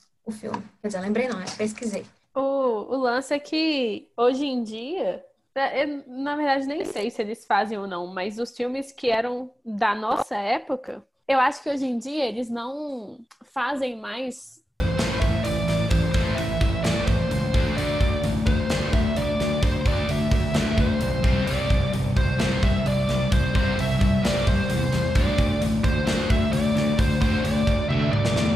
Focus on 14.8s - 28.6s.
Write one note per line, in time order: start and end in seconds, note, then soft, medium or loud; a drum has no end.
14.80 14.92 A1 medium
14.80 14.97 A2 medium
14.80 14.97 E3 medium
14.80 15.18 C5 medium
14.98 15.14 A1 medium
14.98 15.21 A2 medium
14.98 15.21 E3 medium
14.98 15.21 A3 medium
14.98 snare loud
14.98 open hi-hat medium
15.20 15.38 A1 medium
15.20 15.43 A2 medium
15.20 15.43 E3 medium
15.20 15.45 E5 medium
15.20 kick medium
15.20 open hi-hat soft
15.43 15.61 A1 medium
15.43 15.66 A2 medium
15.43 15.67 E3 medium
15.43 15.90 D5 medium
15.43 open hi-hat medium
15.68 15.84 A1 medium
15.68 15.89 A2 medium
15.68 15.89 E3 medium
15.68 snare soft
15.68 open hi-hat medium
15.90 16.07 A1 medium
15.90 16.13 A2 medium
15.90 16.13 E3 medium
15.90 16.11 C5 medium
15.90 kick loud
15.90 open hi-hat medium
16.12 16.31 A1 medium
16.12 16.37 A2 medium
16.12 16.37 E3 medium
16.12 16.37 C5 medium
16.12 kick medium
16.12 open hi-hat medium
16.16 16.37 A3 medium
16.35 16.54 A1 medium
16.35 16.59 A2 medium
16.35 16.59 E3 medium
16.35 16.84 E5 medium
16.35 open hi-hat medium
16.61 16.77 A1 medium
16.61 16.82 A2 medium
16.61 16.82 E3 medium
16.61 kick medium
16.61 open hi-hat medium
16.83 17.01 A1 medium
16.83 17.06 A2 loud
16.83 17.06 E3 medium
16.83 17.07 A3 loud
16.83 17.05 D5 medium
16.83 snare medium
16.83 open hi-hat medium
17.05 17.24 A1 medium
17.05 17.29 A2 medium
17.05 17.29 E3 medium
17.05 17.76 C5 medium
17.05 kick medium
17.05 open hi-hat soft
17.31 17.47 C#2 medium
17.31 17.52 A2 medium
17.31 17.52 E3 medium
17.31 open hi-hat medium
17.54 17.70 D2 medium
17.54 17.76 D3 medium
17.54 17.76 A3 medium
17.54 17.76 D4 loud
17.54 kick loud
17.54 open hi-hat medium
17.77 17.93 D2 medium
17.77 17.99 D3 medium
17.77 17.99 A3 medium
17.77 18.00 D4 loud
17.77 18.20 D5 medium
17.77 open hi-hat medium
18.01 18.17 D2 medium
18.01 18.21 D3 medium
18.01 18.22 A3 medium
18.01 kick medium
18.01 open hi-hat soft
18.24 18.39 A1 medium
18.24 18.45 D3 medium
18.24 18.45 A3 medium
18.24 open hi-hat medium
18.46 18.63 D2 medium
18.46 18.68 D3 medium
18.46 18.68 A3 medium
18.46 18.89 C5 medium
18.46 kick medium
18.46 open hi-hat soft
18.70 18.86 D2 medium
18.70 18.92 D3 medium
18.70 18.92 A3 medium
18.70 18.93 D4 medium
18.70 snare medium
18.70 open hi-hat medium
18.93 19.09 D2 medium
18.93 19.14 D3 medium
18.93 19.15 A3 medium
18.93 19.15 E5 loud
18.93 kick medium
18.93 open hi-hat soft
19.16 19.32 D2 medium
19.16 19.38 D3 medium
19.16 19.38 A3 medium
19.16 19.63 D5 medium
19.16 open hi-hat medium
19.40 19.55 D2 medium
19.40 19.61 D3 medium
19.40 19.61 A3 medium
19.40 snare soft
19.40 open hi-hat soft
19.63 19.79 D2 medium
19.63 19.84 D3 medium
19.63 19.84 A3 medium
19.63 19.85 C5 medium
19.63 kick loud
19.63 open hi-hat medium
19.86 20.01 D2 medium
19.86 20.07 D3 medium
19.86 20.08 A3 medium
19.86 20.08 D4 medium
19.86 20.11 D5 medium
19.86 kick medium
19.86 open hi-hat medium
20.09 20.25 D2 medium
20.09 20.30 D3 medium
20.09 20.30 A3 medium
20.09 20.55 E5 medium
20.09 open hi-hat medium
20.31 20.47 D2 medium
20.31 20.53 D3 medium
20.31 20.53 A3 medium
20.31 kick medium
20.31 open hi-hat soft
20.54 20.71 D2 medium
20.54 20.77 D3 medium
20.54 20.77 A3 medium
20.54 20.77 D4 medium
20.54 20.79 E5 medium
20.54 snare medium
20.54 open hi-hat medium
20.78 20.94 D2 medium
20.78 20.99 D3 medium
20.78 20.99 A3 medium
20.78 21.47 C5 medium
20.78 kick medium
20.78 open hi-hat soft
21.01 21.17 B1 medium
21.01 21.22 D3 medium
21.01 21.22 A3 medium
21.01 open hi-hat medium
21.24 21.40 C2 medium
21.24 21.46 C3 medium
21.24 21.46 G3 loud
21.24 21.46 C4 medium
21.24 kick loud
21.24 open hi-hat soft
21.47 21.63 C2 medium
21.47 21.69 C3 medium
21.47 21.69 G3 medium
21.47 21.70 C4 loud
21.47 21.90 D5 medium
21.47 open hi-hat medium
21.70 21.86 C2 medium
21.70 21.91 C3 medium
21.70 21.91 G3 medium
21.70 kick medium
21.70 open hi-hat soft
21.93 22.09 G1 medium
21.93 22.14 C3 medium
21.93 22.15 G3 medium
21.93 open hi-hat medium
22.16 22.32 C2 medium
22.16 22.38 C3 medium
22.16 22.38 G3 medium
22.16 22.64 C5 medium
22.16 kick medium
22.16 open hi-hat soft
22.39 22.56 C2 medium
22.39 22.61 C3 medium
22.39 22.61 G3 medium
22.39 22.62 C4 medium
22.39 snare loud
22.39 open hi-hat medium
22.63 22.79 C2 medium
22.63 22.83 C3 medium
22.63 22.84 G3 medium
22.63 22.87 E5 medium
22.63 kick medium
22.63 open hi-hat soft
22.86 23.02 C2 medium
22.86 23.07 C3 medium
22.86 23.07 G3 medium
22.86 23.29 D5 medium
22.86 open hi-hat medium
23.09 23.25 C2 medium
23.09 23.30 C3 medium
23.09 23.30 G3 medium
23.09 snare soft
23.09 open hi-hat soft
23.32 23.48 C2 medium
23.32 23.52 C3 medium
23.32 23.53 G3 medium
23.32 23.55 C5 loud
23.32 kick loud
23.32 open hi-hat medium
23.55 23.71 C2 medium
23.55 23.76 C3 medium
23.55 23.77 G3 medium
23.55 23.77 C4 medium
23.55 23.79 C5 medium
23.55 kick medium
23.55 open hi-hat soft
23.78 23.94 C2 medium
23.78 23.99 C3 medium
23.78 23.99 G3 medium
23.78 24.25 E5 medium
23.78 open hi-hat medium
24.01 24.17 C2 medium
24.01 24.22 C3 medium
24.01 24.22 G3 medium
24.01 kick medium
24.01 open hi-hat medium
24.24 24.40 C2 medium
24.24 24.46 C3 medium
24.24 24.46 G3 medium
24.24 24.46 C4 loud
24.24 24.46 D5 medium
24.24 snare medium
24.24 open hi-hat medium
24.47 24.63 C2 medium
24.47 24.68 C3 medium
24.47 24.68 G3 medium
24.47 25.18 C5 medium
24.47 kick medium
24.47 open hi-hat medium
24.70 24.86 E2 medium
24.70 24.91 C3 medium
24.70 24.91 G3 medium
24.70 open hi-hat medium
24.93 25.09 E2 medium
24.93 25.13 C3 medium
24.93 25.14 G3 medium
24.93 snare soft
24.93 open hi-hat medium
25.15 25.31 D2 medium
25.15 25.37 D3 medium
25.15 25.38 A3 medium
25.15 25.38 D4 loud
25.15 25.59 D5 medium
25.15 kick loud
25.15 open hi-hat medium
25.38 25.54 D2 medium
25.38 25.59 D3 medium
25.38 25.59 A3 medium
25.38 kick medium
25.38 open hi-hat medium
25.61 25.77 A1 medium
25.61 25.82 D3 medium
25.61 25.82 A3 medium
25.61 open hi-hat medium
25.84 26.00 D2 medium
25.84 26.05 D3 medium
25.84 26.05 A3 medium
25.84 26.31 C5 medium
25.84 kick medium
25.84 open hi-hat soft
26.06 26.23 D2 medium
26.06 26.28 D3 medium
26.06 26.28 A3 medium
26.06 26.29 D4 loud
26.06 snare medium
26.06 open hi-hat medium
26.29 26.46 D2 medium
26.29 26.50 D3 medium
26.29 26.51 A3 medium
26.29 26.52 E5 loud
26.29 kick medium
26.29 open hi-hat soft
26.52 26.69 D2 medium
26.52 26.73 D3 medium
26.52 26.73 A3 medium
26.52 27.00 D5 loud
26.52 open hi-hat medium
26.75 26.91 D2 medium
26.75 26.96 D3 medium
26.75 26.96 A3 medium
26.75 snare soft
26.75 open hi-hat soft
26.98 27.14 D2 medium
26.98 27.19 D3 medium
26.98 27.19 A3 medium
26.98 27.20 C5 medium
26.98 kick loud
26.98 open hi-hat medium
27.21 27.37 D2 medium
27.21 27.42 D3 medium
27.21 27.43 A3 medium
27.21 27.43 D4 medium
27.21 27.45 C5 medium
27.21 kick medium
27.21 open hi-hat soft
27.44 27.60 D2 medium
27.44 27.65 D3 medium
27.44 27.65 A3 medium
27.44 27.88 D5 medium
27.44 open hi-hat medium
27.67 27.83 D2 medium
27.67 27.88 D3 medium
27.67 27.88 A3 medium
27.67 kick medium
27.67 open hi-hat medium
27.89 28.06 D2 medium
27.89 28.11 D3 loud
27.89 28.12 A3 medium
27.89 28.12 D4 loud
27.89 28.11 E5 medium
27.89 high tom soft
28.12 28.29 D2 medium
28.12 28.33 D3 medium
28.12 28.33 A3 medium
28.12 28.55 D5 medium
28.12 mid tom medium
28.25 snare medium
28.35 28.51 E2 medium
28.35 28.56 D3 medium
28.35 28.56 A3 medium
28.35 snare medium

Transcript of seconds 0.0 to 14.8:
O filme. Quer dizer, lembrei não, é pesquisei. O, o lance é que, hoje em dia, é, eu, na verdade, nem sei se eles fazem ou não, mas os filmes que eram da nossa época, eu acho que hoje em dia eles não fazem mais